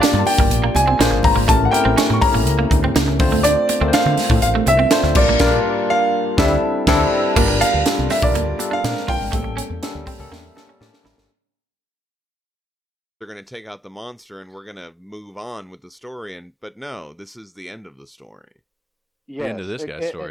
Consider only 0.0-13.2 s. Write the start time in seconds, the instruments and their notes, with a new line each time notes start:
Already playing: tine electric piano A#3 D4 F4 G4 D5, grand piano F5
0.02 clean electric guitar D4, snare, closed hi-hat
0.13 fretless electric bass G2, muted clean electric guitar stroke, high conga
0.19 grand piano A5
0.26 grand piano G5, open hi-hat, muted conga, low conga
0.38 fretless electric bass G1, clean electric guitar A#3, kick
0.50 fretless electric bass A#1, closed hi-hat, muted conga, high conga
0.64 clean electric guitar A#3
0.75 fretless electric bass C2, grand piano G#5, muted clean electric guitar stroke, closed hi-hat, muted conga, high conga
0.87 clean electric guitar C4, high conga
0.99 fretless electric bass A#1, clean electric guitar A#3, tine electric piano A#3 D4 F4 G#4 C5, snare, closed hi-hat
1.11 fretless electric bass G#1, muted clean electric guitar stroke
1.23 fretless electric bass G1, grand piano A#5, kick, open hi-hat, high conga, low conga
1.36 fretless electric bass G#1, clean electric guitar A#3
1.48 fretless electric bass A1, clean electric guitar A3, tine electric piano A3 C#4 E4 G4 A#4, grand piano A5, kick, closed hi-hat, muted conga
1.65 grand piano F#5
1.71 tine electric piano A3 C4 E4 G4 A#4, grand piano G5, muted clean electric guitar stroke, closed hi-hat, high conga
1.78 tine electric piano C#4
1.85 fretless electric bass A1, clean electric guitar C4
1.97 clean electric guitar C#4, snare, closed hi-hat
2.10 fretless electric bass A2, grand piano C#6, muted clean electric guitar stroke, high conga
2.21 tine electric piano A3 C#4 E4 G4 A#4, grand piano A#5, kick, open hi-hat, muted conga, low conga
2.34 fretless electric bass A1, clean electric guitar A#3
2.46 fretless electric bass C#2, closed hi-hat, high conga
2.59 clean electric guitar A#3
2.71 fretless electric bass D2, muted clean electric guitar stroke, kick, closed hi-hat, high conga
2.84 clean electric guitar C4, high conga
2.95 fretless electric bass C#2, clean electric guitar A#3, snare, closed hi-hat
3.08 muted clean electric guitar stroke
3.19 fretless electric bass D2, tine electric piano A3 C4 D4 F4 C5, kick, open hi-hat, muted conga, high conga, low conga
3.32 clean electric guitar A3
3.43 clean electric guitar D4, grand piano D5, closed hi-hat
3.69 muted clean electric guitar stroke, closed hi-hat, muted conga, high conga
3.81 fretless electric bass D2, tine electric piano A3 C4 D4 F4 A#4, clean electric guitar C4
3.88 tine electric piano C5
3.93 clean electric guitar D4, grand piano F5, snare, closed hi-hat, muted conga
4.05 fretless electric bass D3, muted clean electric guitar stroke, high conga
4.17 snare, open hi-hat, low conga
4.30 fretless electric bass A2, clean electric guitar A3, kick
4.42 fretless electric bass A1, grand piano F5, closed hi-hat, high conga
4.55 clean electric guitar A3
4.66 fretless electric bass C2, grand piano E5, muted clean electric guitar stroke, closed hi-hat, high conga
4.79 clean electric guitar C4, high conga
4.91 tine electric piano A3 C4 D4 F4 C5, clean electric guitar A3, snare, closed hi-hat
5.03 fretless electric bass D2, muted clean electric guitar stroke, snare
5.15 fretless electric bass A#1, tine electric piano G3 A#3 C4 F4 A#4, grand piano D5, kick, crash, muted conga, high conga, low conga
5.22 tine electric piano D4
5.28 fretless electric bass A1, clean electric guitar A#3
5.39 fretless electric bass A#1, tine electric piano G3 A#3 F4 A#4, kick, snare, crash
5.46 tine electric piano D4
5.90 grand piano F5
6.37 fretless electric bass D2, tine electric piano G3 C4 D4 E4 A4, grand piano E5, kick, snare
6.87 fretless electric bass D2, tine electric piano G3 C4 D4 E4 A4, kick, snare, crash
7.36 fretless electric bass G1, tine electric piano G3 D4 F4 A#4, clean electric guitar A#3, kick, crash, muted conga
7.48 muted clean electric guitar stroke
7.61 clean electric guitar D4, grand piano F5, closed hi-hat, muted conga, high conga
7.74 fretless electric bass D2
7.86 tine electric piano G3 D4 F4 A4, snare, closed hi-hat
7.98 fretless electric bass C2, high conga
8.10 clean electric guitar C4, grand piano E5, snare, open hi-hat, muted conga, low conga
8.22 fretless electric bass A#1, tine electric piano G3 D4 F4 A#4, grand piano D5, kick
8.35 fretless electric bass D2, clean electric guitar A#3, closed hi-hat, muted conga, high conga
8.59 tine electric piano G3 D4 F4 A4, muted clean electric guitar stroke, closed hi-hat, muted conga, high conga
8.71 clean electric guitar D4, grand piano F5, high conga
8.84 fretless electric bass A#2, tine electric piano G#3 C4 D4 A#4, snare, closed hi-hat, muted conga
8.97 snare
9.08 fretless electric bass A#1, clean electric guitar F4, grand piano G5, kick, open hi-hat, muted conga, high conga, low conga
9.21 fretless electric bass G#1
9.32 fretless electric bass A1, tine electric piano G3 A#3 C4 A4, clean electric guitar A3, kick, closed hi-hat, muted conga
9.40 tine electric piano C#4
9.44 muted clean electric guitar stroke
9.57 clean electric guitar C#4, closed hi-hat, muted conga, high conga
9.70 fretless electric bass E2
9.82 tine electric piano G3 A#3 C#4 A4, snare, closed hi-hat
9.95 fretless electric bass D2, high conga
10.06 clean electric guitar C4, tine electric piano G5, kick, open hi-hat, low conga
10.19 fretless electric bass C#2, tine electric piano G3 A#3 C#4 A4
10.31 fretless electric bass E2, clean electric guitar A#3, tine electric piano E5, snare, high conga
10.55 tine electric piano G3 A#3 C#4 A4 A5, muted clean electric guitar stroke, snare, muted conga, high conga
10.67 clean electric guitar C#4, high conga
10.80 fretless electric bass A2, tine electric piano G3 A#3 C#4 G4 A5, snare, muted conga
10.94 snare
11.04 fretless electric bass A1, clean electric guitar E4, tine electric piano A#5, snare, muted conga, high conga, low conga
11.18 fretless electric bass G#1, snare